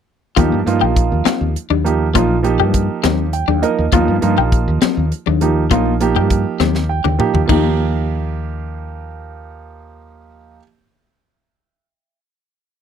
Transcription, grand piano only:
0.36 F3 A#3 D#4 G4
0.66 F3 A#3 D#4 F4
1.84 F3 A#3 D#4 G4
2.14 F3 A#3 D#4 F4
2.43 F3 A#3 D#4 G4
3.33 G5
3.62 F3 A#3 D#4 A#4 D#5
3.93 F3 A#3 D#4 F4
4.21 F3 A#3 D#4 F4
5.41 F3 A#3 D#4 G4
5.71 F3 A#3 D#4 F4
6.00 F3 A#3 D#4 G4
6.89 G5
7.18 F3 A#3 D#4 G4
7.46 F3 A#3
7.50 D#4 G4

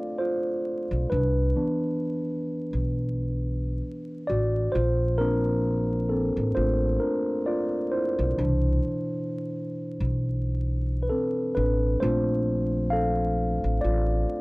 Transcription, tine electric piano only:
Already playing: F4 A4 D5 F5
0.19 F4 C5
1.10 D4 B4
1.56 E3 B3 D4
4.27 F#4 D5
4.72 F4 C5
5.18 A#3 C4 D4 A#4
6.09 C4 A4
6.55 A3 C4 D4 F4 C5
7.00 D4 A#4
7.46 F4 D5
7.92 E4 C5
8.37 B2 E3 D4
11.03 B4
11.10 C4 A4
11.55 D4 B4
12.00 A3 C4 D4 F4 C5
12.90 A4 F5
13.81 F4 D5

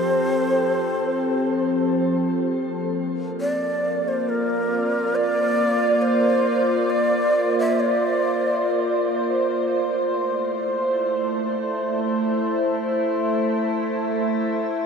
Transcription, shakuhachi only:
Already playing: C5
3.41 D5
4.08 C5
4.29 A#4
5.16 D5
6.02 C5
6.90 D5
7.59 E5
7.80 D5

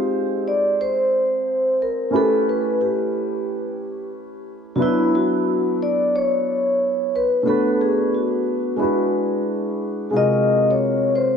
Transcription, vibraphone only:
Already playing: G4
0.48 D5
0.81 C5
1.82 A#4
2.16 A4
2.49 B4
2.81 G4
4.76 F#4
4.82 E4
5.15 F#4
5.83 D5
6.16 C#5
7.16 B4
7.47 A4
7.81 G#4
8.15 F#4
10.17 D#5
10.71 C#5
11.16 C5

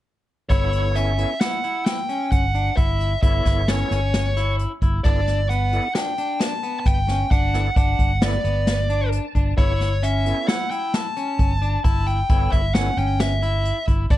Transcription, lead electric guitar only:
0.49 C#5
0.95 E5
1.41 F#5
1.86 G5
2.32 F#5
2.77 E5
3.23 E5
3.69 C#5
5.04 D5
5.49 F#5
5.95 G5
6.40 A5
6.80 A5
6.86 G5
7.31 F#5
7.77 F#5
8.22 D5
9.58 C#5
10.03 E5
10.48 F#5
10.70 G5
10.94 A5
11.85 A5
12.07 G5
12.52 E5
12.75 F#5
12.98 G5
13.21 E5
14.11 D5

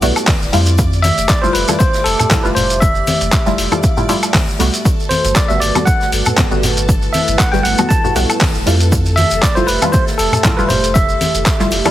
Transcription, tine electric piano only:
1.02 E5
1.28 D5
1.42 C5
1.53 B4
1.79 C5
2.04 A4
2.43 B4
2.55 C5
2.80 E5
5.09 C5
5.35 D5
5.48 E5
5.60 D5
5.85 F#5
7.13 E5
7.38 F#5
7.52 G5
7.63 F#5
7.89 A5
9.16 E5
9.41 D5
9.55 C5
9.67 B4
9.92 C5
10.18 A4
10.57 B4
10.69 C5
10.94 E5

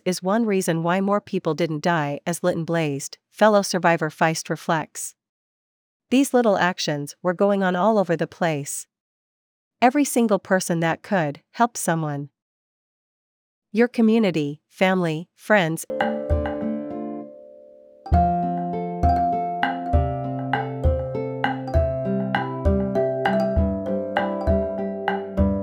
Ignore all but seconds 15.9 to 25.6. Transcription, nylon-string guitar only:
Already playing: D3
16.01 A3
16.31 D3
16.62 A3
16.90 F4
18.13 F3
18.43 C4
18.73 A4
19.03 C4
19.32 A4
19.62 C4
19.93 C3
20.24 C4
20.54 A4
20.85 C4
21.15 A4
21.44 C4
21.75 C3
22.05 G3
22.36 E4
22.66 G3
22.95 G4
23.27 G3
23.58 G2
23.88 G3
24.18 E4
24.49 G3
24.79 G4
25.08 G3
25.37 G2

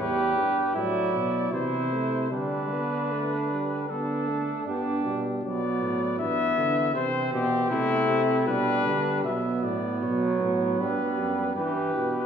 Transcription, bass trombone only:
0.00 E2
0.38 G2
0.75 A2
1.14 B2
1.52 C3
2.31 D3
3.89 D3
4.67 G2
5.05 B2
5.44 B2
5.82 A2
6.19 G2
6.57 D3
6.95 C3
7.33 B2
7.70 C3
8.09 C3
8.48 B2
8.86 D3
9.24 B2
9.63 A2
10.02 B2
10.40 A2
10.79 G2
11.17 F#2
11.55 G2

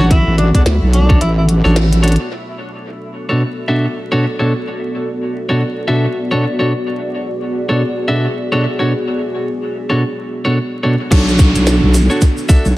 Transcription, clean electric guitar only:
0.00 D4 F#4 A4 C#5
1.09 D4 F#4 A4 C#5
1.64 D4 F#4 A4 C#5
2.03 D4 F#4 A4 C#5
3.29 B2 D4 F#4 A4 C#5
3.68 B2 D4 F#4 A4 E5
4.12 B2 D4 F#4 A4 C#5
4.39 B2 D4 F#4 A4 C#5
5.49 B2 D4 F#4 A4 C#5
5.88 B2 D4 F#4 A4 E5
6.31 B2 D4 F#4 A4 C#5
6.59 B2 D4 F#4 A4 C#5
7.69 B2 D4 F#4 A4 C#5
8.08 B2 D4 F#4 A4 E5
8.52 B2 D4 F#4 A4 C#5
8.79 B2 D4 F#4 A4 C#5
9.89 B2 D4 F#4 A4 C#5
10.45 B2 D4 F#4 A4 C#5
10.83 B2 D4 F#4 A4 C#5
11.11 D4 F#4 A4 C#5
12.10 D4 F#4 A4 C#5
12.49 D4 F#4 A4 E5

